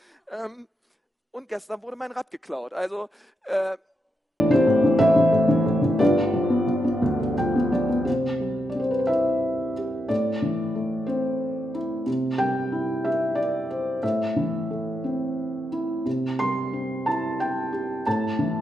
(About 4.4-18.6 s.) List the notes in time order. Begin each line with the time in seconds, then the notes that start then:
Already playing: A1 A2 E3 D4 D5
4.50 E3 C4 G4 C5
4.67 A2
4.84 E3
4.98 A1 A2 E4 C5 E5
5.16 E3
5.32 A2
5.48 E3
5.66 A2
5.82 E3
5.99 G1 G2 D4 F4 B4 D5
6.17 D3
6.33 F3
6.50 B3
6.67 F3
6.84 B3
7.02 D2 D3
7.20 D3
7.38 F3 G5
7.55 B3
7.72 F3 D5
7.89 B3
8.05 C3 C5
8.40 G3
8.69 D5
8.75 C4
8.80 C5
8.91 B4
8.99 C5
9.07 E4 E5
9.77 G4
10.08 A2 D5
10.42 E3
10.75 A3
11.07 C4 C5
11.74 E4
12.07 C3
12.38 G3 G5
12.72 E4
13.05 G4 E5
13.35 D5
13.70 C5
14.03 A2 E5
14.36 E3
14.71 A3
15.04 C4
15.72 E4
16.06 C3
16.39 G3 C6
16.73 C4
17.06 E4 A5
17.40 G5
17.72 G4
18.06 A2 A5
18.39 E3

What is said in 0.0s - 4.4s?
Ähm, und gestern wurde mein Rad geklaut. Also äh,